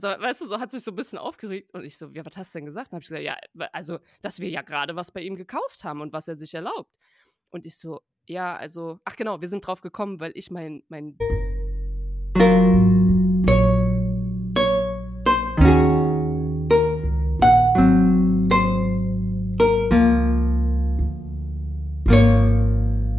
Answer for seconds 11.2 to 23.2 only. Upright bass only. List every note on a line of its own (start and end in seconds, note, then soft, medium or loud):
11.30 12.69 F#1 medium
12.73 13.06 G#1 medium
13.09 13.42 F1 medium
13.44 15.55 A#1 medium
15.59 16.99 D#2 medium
17.03 17.37 C#2 soft
17.39 17.73 A#1 medium
17.76 19.87 G#1 medium
19.91 20.95 C#2 medium
20.99 22.03 D2 medium
22.06 23.19 G#1 medium